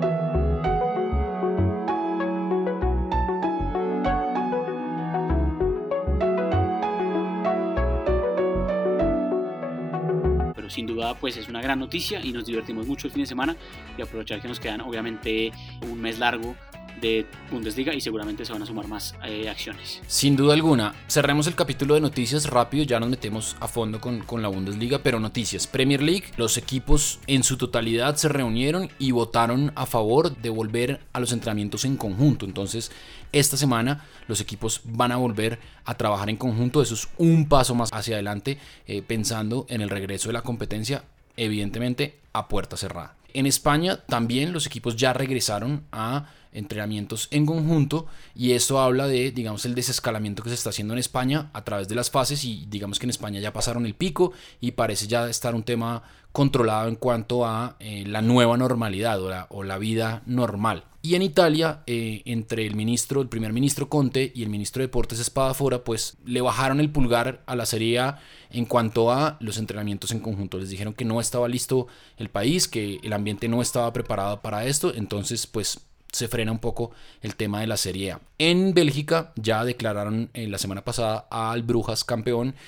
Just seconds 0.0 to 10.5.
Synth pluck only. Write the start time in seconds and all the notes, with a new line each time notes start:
0.04 F#4
0.35 F#4
0.66 F#4
0.81 B4
0.96 F#4
1.43 F#4
1.58 E4
1.89 F#4
2.20 C#5
2.51 F#4
2.67 B4
2.82 F#4
3.28 F#4
3.44 E4
3.75 F#4
4.06 C#5
4.37 F#4
4.52 B4
4.68 F#4
5.14 F#4
5.29 E4
5.60 F#4
5.91 C#5
6.22 F#4
6.38 B4
6.53 F#4
7.00 F#4
7.15 E4
7.46 F#4
7.77 C#5
8.08 F#4
8.23 B4
8.39 F#4
8.85 F#4
9.01 E4
9.32 F#4
9.62 C#5
9.93 F#4
10.09 F#4
10.24 F#4
10.40 F#5